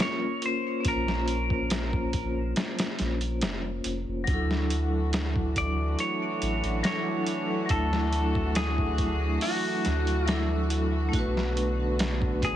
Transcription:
Already playing: vibraphone A#3
0.00 vibraphone C#4 F4 A#4, clean electric guitar C#5, snare
0.42 clean electric guitar C5, closed hi-hat
0.81 vibraphone A#3 C#4
0.85 sub bass A#1, vibraphone F4, clean electric guitar A#4, kick, closed hi-hat
0.90 vibraphone C5
1.08 snare
1.28 closed hi-hat
1.50 kick
1.70 snare, closed hi-hat
1.93 kick
2.13 kick, closed hi-hat
2.56 snare, closed hi-hat
2.79 snare, closed hi-hat
2.99 sub bass A#1, snare, closed hi-hat
3.21 closed hi-hat
3.41 sub bass F1, snare, closed hi-hat
3.84 sub bass F1, closed hi-hat
4.08 sub bass F1
4.24 string section E3 A3 D4 F#4, vibraphone F#3 D4, kick, closed hi-hat
4.28 sub bass D2, vibraphone E4
4.34 vibraphone A4
4.51 snare
4.70 closed hi-hat
5.13 snare, closed hi-hat
5.36 kick
5.56 clean electric guitar D5, kick, closed hi-hat
5.99 clean electric guitar C#5, closed hi-hat
6.42 sub bass A1, closed hi-hat
6.64 sub bass A1, closed hi-hat
6.83 vibraphone F#3 D4 E4, clean electric guitar C#5, snare, closed hi-hat
6.88 vibraphone A4
7.26 closed hi-hat
7.66 vibraphone F#3 D4, closed hi-hat
7.70 sub bass D2, vibraphone E4, clean electric guitar A4, kick
7.76 vibraphone A3
7.93 snare
8.13 closed hi-hat
8.35 kick
8.55 clean electric guitar G#4, snare, closed hi-hat
8.78 kick
8.98 kick, closed hi-hat
9.41 clean electric guitar F#4, open hi-hat
9.85 sub bass D2, snare, closed hi-hat
10.07 closed hi-hat
10.25 vibraphone F#3 D4 E4, clean electric guitar E4, snare, closed hi-hat
10.30 vibraphone A4
10.70 closed hi-hat
11.09 vibraphone A3 D4, string section B3
11.13 sub bass B1, string section D3, vibraphone F#4, kick, closed hi-hat
11.19 vibraphone B4
11.37 snare
11.57 closed hi-hat
11.99 snare, closed hi-hat
12.22 kick
12.42 clean electric guitar G#4, kick, closed hi-hat

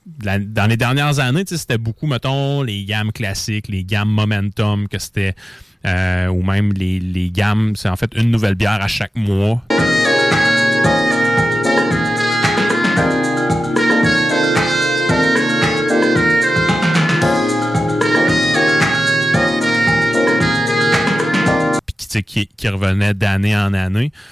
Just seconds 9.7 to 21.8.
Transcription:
Already playing: fm electric piano A#2 C4 C#4 D#4 F4 G#4, string machine C#3 D#3 A#3 G#4 A#4, muted trumpet A#4, impact
9.78 muted trumpet D#5, kick, high agogo, shaker
9.92 shaker
10.04 fm electric piano A#2 A#3 C#4 D#4 F4 G4, muted trumpet C#5, shaker
10.12 fm electric piano G#4
10.18 high agogo, shaker
10.31 muted trumpet C#5, kick, clap, low woodblock, shaker
10.45 high agogo, shaker
10.57 shaker
10.72 shaker
10.84 fm electric piano A#2 C4 C#4 D#4 F4 G#4, muted trumpet D#5, kick, high agogo, shaker
10.98 shaker
11.12 muted trumpet A#4, shaker
11.24 high agogo, shaker
11.37 kick, low woodblock, shaker
11.51 high agogo, shaker
11.64 fm electric piano A#2 C4 C#4 D#4 F4 G#4, muted trumpet A#4, shaker
11.78 cross-stick, shaker
11.90 muted trumpet G#4, kick, high agogo, shaker
12.05 shaker
12.17 muted trumpet G#4, shaker
12.31 high agogo, shaker
12.43 kick, clap, low woodblock, shaker
12.57 cross-stick, snare, high agogo, shaker
12.70 muted trumpet F4, cross-stick, shaker
12.84 snare, shaker
12.97 fm electric piano C3 A#3 D4 D#4 F4 G5, string machine F4, muted trumpet G#4, kick, high agogo, shaker
13.10 shaker
13.24 shaker
13.37 high agogo, shaker
13.50 kick, low woodblock, shaker
13.64 high agogo, shaker
13.76 muted trumpet A#4, cross-stick, shaker
13.90 fm electric piano C3 A#3 D4 D#4 F4 A4, cross-stick, shaker
14.03 muted trumpet C#5, kick, high agogo, shaker
14.17 shaker
14.29 fm electric piano C3 A#3 D4 D#4 F4 A4, muted trumpet C5, shaker
14.43 high agogo, shaker
14.56 muted trumpet C5, kick, clap, low woodblock, shaker
14.69 high agogo, shaker
14.82 shaker
14.97 shaker
15.09 fm electric piano C3 A#3 D4 D#4 F4 A4, muted trumpet A#4, kick, high agogo, shaker
15.23 shaker
15.35 muted trumpet C#5, cross-stick, shaker
15.49 high agogo, shaker
15.62 kick, clap, low woodblock, shaker
15.76 high agogo, shaker
15.83 muted trumpet C#5
15.89 fm electric piano C3 A#3 D4 D#4 F4 G4, muted trumpet C5, shaker
16.02 cross-stick, shaker
16.15 muted trumpet A#4, kick, high agogo, shaker
16.30 shaker
16.42 muted trumpet C5, shaker
16.56 kick, high agogo, shaker
16.68 kick, snare, low woodblock, shaker
16.82 snare, high agogo, shaker
16.94 muted trumpet F4, snare, shaker
17.09 snare, shaker
17.21 fm electric piano A#2 C4 C#4 D#4 F4 G#4, string machine C#3 G#3, muted trumpet G#4, kick, crash, high agogo
17.35 shaker
17.49 shaker
17.62 high agogo, shaker
17.75 kick, low woodblock, shaker
17.88 high agogo, shaker
18.01 muted trumpet A#4, cross-stick, shaker
18.15 fm electric piano A#2 C4 C#4 D#4 F4 G4, cross-stick, shaker
18.27 muted trumpet D#5, kick, high agogo, shaker
18.42 shaker
18.54 fm electric piano A#2 A#3 C#4 D#4 F4 G4, muted trumpet C#5, shaker
18.68 high agogo, shaker
18.81 muted trumpet C#5, kick, clap, low woodblock, shaker
18.94 high agogo, shaker
19.07 shaker
19.22 shaker
19.34 fm electric piano A#2 C4 C#4 D#4 F4 G4, string machine A#4, muted trumpet D#5, kick, high agogo, shaker
19.48 shaker
19.61 muted trumpet A#4, shaker
19.74 high agogo, shaker
19.87 kick, low woodblock, shaker
20.01 high agogo, shaker
20.13 fm electric piano A#2 C4 C#4 D#4 F4 A#4, muted trumpet A#4, shaker
20.27 cross-stick, shaker
20.40 muted trumpet G#4, kick, high agogo, shaker
20.55 shaker
20.66 muted trumpet G#4, shaker
20.81 high agogo, shaker
20.93 kick, clap, low woodblock, shaker
21.07 cross-stick, snare, high agogo, shaker
21.19 muted trumpet F4, cross-stick, shaker
21.34 snare, shaker
21.46 fm electric piano C3 A#3 D4 D#4 F4 G4, string machine D#3 A#3 F4 D5, kick, high agogo, shaker
21.60 shaker
21.74 shaker

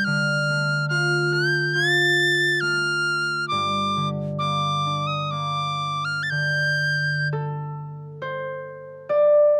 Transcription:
Already playing: harp D#4 G4
0.05 harp D3, tin whistle F6
0.49 harp A3
0.89 harp F4, tin whistle F6
1.32 harp A4, tin whistle G6
1.74 harp F4, tin whistle A6
2.61 harp A3, tin whistle F6
3.48 harp G2, tin whistle D6
3.96 harp D3
4.39 harp A#3, tin whistle D6
4.86 harp D4
5.07 tin whistle D#6
5.31 harp A#3, tin whistle D6
6.05 tin whistle F6
6.23 tin whistle A6
6.30 harp D3, tin whistle G6
7.33 harp A4
8.22 harp C5
9.09 harp D5

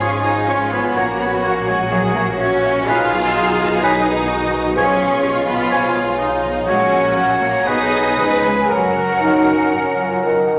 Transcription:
Already playing: double bass section G#1, trombone section F3 C#4, harp G#3 C#4 F4, violin section F4, viola section G#4, french horn section G#4 C#5
0.00 harp G#2, bassoon F3, cello section C#4, oboe C#5, flute section G#5, violin section C#6
0.23 bassoon F3, harp C#4, cello section D#4, oboe C#5, flute section G#5, violin section D#6
0.47 bassoon F3, cello section C#4, viola section F4, harp F4, oboe C#5, flute section G#5, violin section C#6
0.72 bassoon F3, harp G#3, cello section B3, oboe C#5, flute section G#5, violin section B5
0.95 double bass section A#1, harp A#2, bassoon F#3, trombone section F#3, cello section A#3, violin section F#4 A#5, viola section F#4, oboe C#5, flute section F#5
1.19 bassoon F#3, harp A#3, cello section B3, oboe C#5, flute section F#5, violin section B5
1.43 bassoon F#3, cello section A#3, harp F#4, oboe C#5, flute section F#5, violin section A#5
1.67 bassoon F#3, cello section G#3, harp A#3, oboe C#5, flute section F#5, violin section G#5
1.90 harp A#2, trombone section E3, cello section F#3, bassoon F#3, french horn section F#4, viola section G#4, oboe C#5, flute section E5, violin section F#5
2.14 bassoon F#3, cello section A#3, harp A#3, oboe C#5, flute section E5, violin section A#5
2.37 bassoon F#3, cello section C#4, viola section F#4, harp F#4, oboe C#5, flute section E5, violin section C#6
2.62 bassoon F#3, harp A#3, oboe C#5, flute section E5
2.86 double bass section B1, harp B2, trombone section D#3 G#3, bassoon F#3, violin section D#4 F6, cello section F4, viola section G#4, french horn section B4, oboe B4, flute section G#5
3.11 harp F#3
3.35 harp F#4
3.59 harp F#3
3.82 harp B2, bassoon F#3, cello section D#4, oboe B4, flute section G#5, violin section D#6
4.07 harp G#3
4.30 viola section F#4, harp F#4
4.54 harp F#3
4.76 harp B2, trombone section F3, bassoon F3, cello section C#4, violin section F4 C#6, french horn section G#4 C#5, viola section G#4, oboe C#5, flute section G#5
5.01 harp F3
5.24 viola section F4, harp F4
5.48 harp F3, cello section B3, violin section B5
5.72 harp B2, bassoon F3, oboe C#5, flute section G#5
5.96 harp G#3
6.19 viola section D#4, harp F4
6.44 harp F3
6.67 double bass section A#1, harp A#2, bassoon F#3, trombone section F#3 A#3, cello section G#3, viola section C#4, violin section F#4 G#5, french horn section F#4, oboe C#5, flute section F#5
6.92 harp A#3
7.15 bassoon F#3, cello section F#3, harp F#4, oboe C#5, flute section F#5, violin section F#5
7.41 harp A#3, cello section A#3, violin section A#5
7.66 double bass section B1, harp B2, bassoon F#3, viola section B3, trombone section B3, cello section D#4, violin section G#4 D#6, french horn section G#4 B4, oboe B4, flute section G#5
7.92 harp F#4 B4
8.17 double bass section C#2, harp C#3, bassoon F3, trombone section F3 C#4, viola section G#4, violin section B4, oboe B4, flute section G#5
8.43 cello section G#3, harp F4 B4, violin section G#5
8.68 double bass section F#2, harp F#2, bassoon F#3, trombone section F#3, cello section F#3, viola section F#4, french horn section F#4 A#4, violin section A#4 F#5, oboe A#4, flute section F#5
8.95 harp C#3
9.19 french horn section D#4, harp F#4
9.46 harp C#3
9.69 harp F#2, french horn section C#4
9.97 harp F#3, french horn section F4
10.22 bassoon D#3, harp F#4, french horn section A#4
10.51 harp C#3

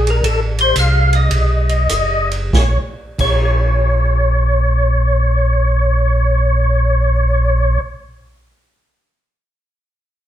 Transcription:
Already playing: tonewheel organ A#1
0.07 tonewheel organ A#4, ride
0.23 tonewheel organ A1 A4, kick, ride
0.58 tonewheel organ C5, ride
0.76 tonewheel organ C2 F5, kick, hi-hat pedal, ride
1.13 tonewheel organ D#5, ride
1.31 tonewheel organ B1, kick, ride
1.69 ride
1.89 tonewheel organ F#1, kick, hi-hat pedal, ride
2.31 ride
2.53 tonewheel organ A#1 C#5, kick, snare
3.19 tonewheel organ A#1 C#5, kick, crash

